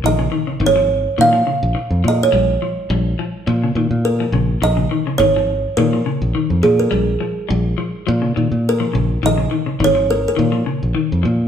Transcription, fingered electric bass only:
X:1
M:4/4
L:1/16
Q:1/4=104
K:Bbdor
V:1 name="Fingered electric bass" clef=bass
B,,,2 z2 A,,,4 B,,2 z B,,, z F,, B,,2 | B,,,2 z2 B,,,2 z2 B,,2 B,, B,,3 B,,,2 | B,,,2 z2 A,,,4 B,,2 z B,,, z F,, B,,2 | B,,,2 z2 B,,,2 z2 B,,2 B,, B,,3 B,,,2 |
B,,,2 z2 A,,,4 B,,2 z B,,, z F,, B,,2 |]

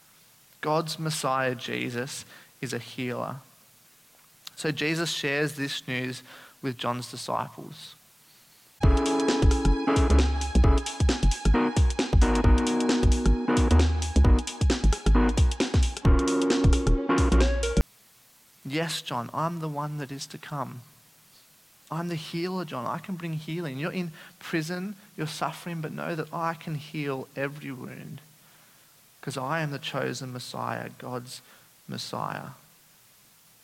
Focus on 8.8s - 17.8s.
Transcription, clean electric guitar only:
X:1
M:4/4
L:1/16
Q:"Swing 16ths" 1/4=133
K:Abdor
V:1 name="Clean electric guitar"
[D_FA=A]8- [DF_A=A] [DF_A=A]2 [DF_A=A] z4 | [D_FA=A] z6 z [CEGB] z4 z [CEGB] z | [CEGB]8- [CEGB] [CEGB]2 [CEGB] z4 | [CEGB] z6 z [CEGB] z6 z |
[DFGB]8- [DFGB] [DFGB]2 [DFGB] z4 |]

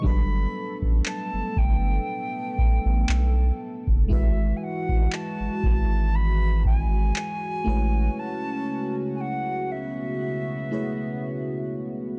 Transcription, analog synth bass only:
X:1
M:4/4
L:1/16
Q:"Swing 16ths" 1/4=59
K:Alyd
V:1 name="Analog synth bass" clef=bass
=G,,,2 z A,,, z G,,, G,,,2 z2 A,,, A,,, B,,,2 z F,,, | G,,,2 z A,,, z G,,, G,,,6 z2 A,,,2 | z16 |]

